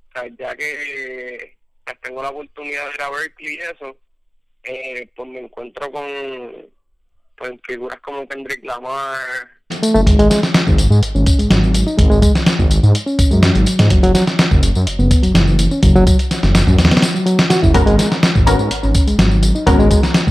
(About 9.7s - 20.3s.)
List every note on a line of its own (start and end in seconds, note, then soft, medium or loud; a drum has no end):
9.72 closed hi-hat soft
9.72 tambourine soft
9.82 9.93 A3 loud
9.82 closed hi-hat medium
9.82 tambourine medium
9.95 10.05 F#1 medium
9.95 10.00 A3 medium
9.95 tambourine soft
10.06 10.17 G#1 loud
10.06 10.18 G#3 medium
10.06 kick loud
10.06 closed hi-hat medium
10.06 tambourine soft
10.19 10.29 G#1 loud
10.19 10.27 G#3 loud
10.19 closed hi-hat soft
10.19 tambourine soft
10.31 snare medium
10.31 closed hi-hat medium
10.31 tambourine medium
10.43 snare medium
10.43 tambourine soft
10.54 snare loud
10.54 closed hi-hat medium
10.54 tambourine soft
10.67 10.87 G#1 medium
10.67 kick medium
10.67 tambourine soft
10.78 closed hi-hat medium
10.78 tambourine medium
10.90 11.00 G#2 loud
10.90 tambourine soft
11.02 11.13 G#1 soft
11.02 closed hi-hat medium
11.02 tambourine soft
11.15 11.24 G#1 medium
11.15 11.38 C#4 medium
11.15 tambourine soft
11.26 kick medium
11.26 closed hi-hat medium
11.26 tambourine medium
11.39 11.48 G#1 soft
11.39 11.47 G#3 medium
11.39 closed hi-hat soft
11.39 tambourine soft
11.50 11.83 G#1 loud
11.50 11.86 F#3 medium
11.50 snare loud
11.50 closed hi-hat medium
11.50 tambourine soft
11.64 tambourine soft
11.74 closed hi-hat medium
11.74 tambourine medium
11.87 11.95 D#4 medium
11.87 tambourine soft
11.97 12.09 G#1 medium
11.97 12.09 G#3 medium
11.97 kick loud
11.97 closed hi-hat medium
11.97 tambourine soft
12.10 12.20 G#1 loud
12.10 12.19 G#3 loud
12.10 tambourine soft
12.22 12.31 G#3 medium
12.22 kick medium
12.22 closed hi-hat medium
12.22 tambourine medium
12.35 snare medium
12.35 tambourine soft
12.46 snare loud
12.46 closed hi-hat medium
12.46 tambourine soft
12.59 12.79 G#1 medium
12.59 kick medium
12.59 tambourine soft
12.71 closed hi-hat medium
12.71 tambourine medium
12.83 12.93 G#2 loud
12.83 tambourine soft
12.95 closed hi-hat medium
12.95 tambourine soft
13.06 13.30 C#4 medium
13.06 tambourine soft
13.19 kick medium
13.19 closed hi-hat medium
13.19 tambourine medium
13.31 13.51 F#2 loud
13.31 13.39 G#3 medium
13.31 tambourine soft
13.43 13.78 F#3 medium
13.43 snare loud
13.43 closed hi-hat medium
13.43 tambourine soft
13.55 13.65 G#1 medium
13.55 closed hi-hat soft
13.55 tambourine soft
13.66 closed hi-hat medium
13.66 tambourine medium
13.79 13.89 G#2 loud
13.79 13.87 D#4 medium
13.79 snare loud
13.79 closed hi-hat medium
13.79 tambourine soft
13.90 14.01 F#1 medium
13.90 14.02 F#3 medium
13.90 kick loud
13.90 closed hi-hat medium
13.90 tambourine soft
14.03 14.13 F#1 loud
14.03 14.11 F#3 loud
14.03 closed hi-hat soft
14.03 tambourine soft
14.14 14.24 F#3 medium
14.14 snare medium
14.14 closed hi-hat medium
14.14 tambourine medium
14.27 snare medium
14.27 tambourine soft
14.39 snare loud
14.39 closed hi-hat medium
14.39 tambourine soft
14.51 14.71 F#1 medium
14.51 kick medium
14.51 tambourine soft
14.63 closed hi-hat medium
14.63 tambourine medium
14.75 14.85 F#2 loud
14.75 tambourine soft
14.87 14.97 F#1 soft
14.87 closed hi-hat medium
14.87 tambourine soft
14.99 15.08 F#1 medium
14.99 15.22 B3 medium
14.99 tambourine soft
15.11 kick medium
15.11 closed hi-hat medium
15.11 tambourine medium
15.23 15.33 F#1 soft
15.23 15.31 F#3 medium
15.23 closed hi-hat soft
15.23 tambourine soft
15.34 15.68 F#1 medium
15.34 15.70 E3 medium
15.34 snare loud
15.34 closed hi-hat medium
15.34 tambourine soft
15.47 tambourine soft
15.59 closed hi-hat medium
15.59 tambourine medium
15.71 15.80 C#4 medium
15.71 tambourine soft
15.83 15.93 F#1 medium
15.83 15.94 F#3 medium
15.83 kick loud
15.83 closed hi-hat medium
15.83 tambourine soft
15.95 16.05 F#1 loud
15.95 16.04 F#3 loud
15.95 tambourine soft
16.07 16.16 F#3 medium
16.07 kick loud
16.07 closed hi-hat medium
16.07 tambourine medium
16.19 closed hi-hat soft
16.19 tambourine soft
16.31 snare soft
16.31 closed hi-hat medium
16.31 tambourine soft
16.43 16.63 F#1 medium
16.43 snare soft
16.43 tambourine soft
16.55 snare loud
16.55 closed hi-hat medium
16.55 tambourine medium
16.67 16.77 F#2 loud
16.67 kick medium
16.67 tambourine soft
16.78 16.89 E2 medium
16.78 snare medium
16.78 closed hi-hat medium
16.78 tambourine soft
16.85 snare medium
16.85 closed hi-hat medium
16.91 17.02 B3 medium
16.91 snare medium
16.91 closed hi-hat medium
16.91 tambourine soft
16.97 snare medium
16.97 closed hi-hat medium
17.02 snare loud
17.02 closed hi-hat medium
17.02 tambourine medium
17.15 17.23 F#3 medium
17.15 tambourine soft
17.26 17.38 F#3 medium
17.26 closed hi-hat medium
17.26 tambourine soft
17.39 snare loud
17.39 closed hi-hat medium
17.39 tambourine soft
17.50 17.59 F#4 loud
17.50 snare loud
17.50 closed hi-hat medium
17.50 tambourine medium
17.62 17.73 F#1 loud
17.62 17.71 E4 medium
17.62 kick medium
17.62 tambourine soft
17.74 17.85 G#1 loud
17.74 17.85 G#3 medium
17.74 17.81 B3 medium
17.74 17.81 C#4 medium
17.74 17.81 F#4 medium
17.74 17.81 A#4 loud
17.74 kick loud
17.74 closed hi-hat medium
17.74 tambourine soft
17.86 17.97 G#1 loud
17.86 17.95 G#3 loud
17.86 closed hi-hat soft
17.86 tambourine soft
17.98 18.07 G#3 medium
17.98 snare soft
17.98 closed hi-hat medium
17.98 tambourine medium
18.12 snare medium
18.12 tambourine soft
18.23 snare loud
18.23 closed hi-hat medium
18.23 tambourine soft
18.35 18.55 G#1 medium
18.35 kick medium
18.35 tambourine soft
18.46 18.53 B3 medium
18.46 18.53 C#4 medium
18.46 18.53 F#4 medium
18.46 18.53 A#4 medium
18.46 closed hi-hat medium
18.46 tambourine medium
18.59 18.69 G#2 loud
18.59 tambourine soft
18.71 18.81 G#1 soft
18.71 closed hi-hat medium
18.71 tambourine soft
18.83 18.93 G#1 medium
18.83 19.06 C#4 medium
18.83 tambourine soft
18.94 kick medium
18.94 closed hi-hat medium
18.94 tambourine medium
19.07 19.17 G#1 soft
19.07 19.15 G#3 medium
19.07 closed hi-hat soft
19.07 tambourine soft
19.19 19.52 G#1 medium
19.19 19.54 F#3 medium
19.19 snare loud
19.19 closed hi-hat medium
19.19 tambourine soft
19.31 tambourine soft
19.43 closed hi-hat medium
19.43 tambourine medium
19.55 19.63 D#4 medium
19.55 tambourine soft
19.66 19.77 G#1 loud
19.66 19.78 G#3 medium
19.66 20.31 B3 medium
19.66 20.31 C#4 medium
19.66 20.31 F#4 medium
19.66 20.31 A#4 loud
19.66 kick loud
19.66 closed hi-hat medium
19.66 tambourine soft
19.79 19.88 G#1 loud
19.79 19.88 G#3 loud
19.79 tambourine soft
19.90 20.00 G#3 medium
19.90 kick loud
19.90 closed hi-hat medium
19.90 tambourine medium
20.03 snare medium
20.03 tambourine soft
20.14 snare loud
20.14 closed hi-hat medium
20.14 tambourine soft
20.27 20.31 G#1 medium
20.27 kick medium
20.27 tambourine soft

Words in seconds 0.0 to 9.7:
ya que tengo la oportunidad de ir a Berkeley y eso, eh, pues me encuentro con pues, figuras como Kendrick Lamar,